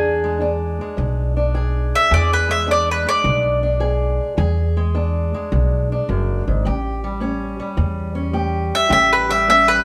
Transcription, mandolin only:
0, 0, Header, 1, 2, 480
1, 0, Start_track
1, 0, Tempo, 567108
1, 1783, Time_signature, 4, 2, 24, 8
1, 8329, End_track
2, 0, Start_track
2, 0, Title_t, "Mandolin"
2, 0, Program_c, 0, 25
2, 0, Note_on_c, 0, 68, 80
2, 1132, Note_off_c, 0, 68, 0
2, 1654, Note_on_c, 0, 76, 87
2, 1794, Note_off_c, 0, 76, 0
2, 1808, Note_on_c, 0, 74, 81
2, 1951, Note_off_c, 0, 74, 0
2, 1975, Note_on_c, 0, 71, 79
2, 2115, Note_off_c, 0, 71, 0
2, 2123, Note_on_c, 0, 76, 78
2, 2269, Note_off_c, 0, 76, 0
2, 2295, Note_on_c, 0, 74, 83
2, 2435, Note_off_c, 0, 74, 0
2, 2466, Note_on_c, 0, 71, 76
2, 2600, Note_off_c, 0, 71, 0
2, 2612, Note_on_c, 0, 74, 90
2, 4006, Note_off_c, 0, 74, 0
2, 7405, Note_on_c, 0, 76, 96
2, 7544, Note_off_c, 0, 76, 0
2, 7554, Note_on_c, 0, 76, 81
2, 7702, Note_off_c, 0, 76, 0
2, 7724, Note_on_c, 0, 71, 73
2, 7867, Note_off_c, 0, 71, 0
2, 7876, Note_on_c, 0, 76, 78
2, 8023, Note_off_c, 0, 76, 0
2, 8038, Note_on_c, 0, 76, 86
2, 8183, Note_off_c, 0, 76, 0
2, 8195, Note_on_c, 0, 71, 87
2, 8329, Note_off_c, 0, 71, 0
2, 8329, End_track
0, 0, End_of_file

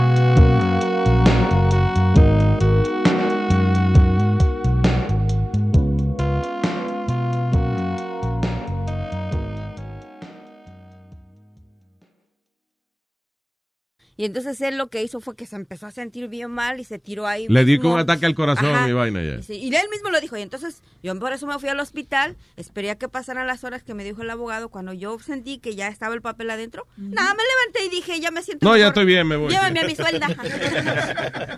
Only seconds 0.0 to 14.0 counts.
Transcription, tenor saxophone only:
0, 0, Header, 1, 2, 480
1, 0, Start_track
1, 0, Tempo, 895522
1, 1158, Time_signature, 4, 2, 24, 8
1, 7500, End_track
2, 0, Start_track
2, 0, Title_t, "Tenor saxophone"
2, 0, Program_c, 0, 66
2, 0, Note_on_c, 0, 66, 114
2, 897, Note_off_c, 0, 66, 0
2, 923, Note_on_c, 0, 66, 103
2, 1144, Note_off_c, 0, 66, 0
2, 1160, Note_on_c, 0, 63, 101
2, 1382, Note_off_c, 0, 63, 0
2, 1398, Note_on_c, 0, 66, 106
2, 2816, Note_off_c, 0, 66, 0
2, 3317, Note_on_c, 0, 65, 108
2, 3776, Note_off_c, 0, 65, 0
2, 3801, Note_on_c, 0, 65, 103
2, 4042, Note_on_c, 0, 66, 113
2, 4050, Note_off_c, 0, 65, 0
2, 4520, Note_off_c, 0, 66, 0
2, 4759, Note_on_c, 0, 63, 127
2, 5243, Note_on_c, 0, 61, 107
2, 5251, Note_off_c, 0, 63, 0
2, 5486, Note_on_c, 0, 63, 105
2, 5494, Note_off_c, 0, 61, 0
2, 6202, Note_off_c, 0, 63, 0
2, 7500, End_track
0, 0, End_of_file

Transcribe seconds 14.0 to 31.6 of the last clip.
Y entonces él lo que hizo fue que se empezó a sentir bien mal y se tiró ahí. Le dio con un ataque al corazón Ajá. y vaina ya. Sí, y él mismo lo dijo. Y entonces yo por eso me fui al hospital, esperé a que pasaran las horas que me dijo el abogado. Cuando yo sentí que ya estaba el papel adentro, nada, me levanté y dije, ya me siento No, ya estoy bien, me voy. Llévame a mi suelda.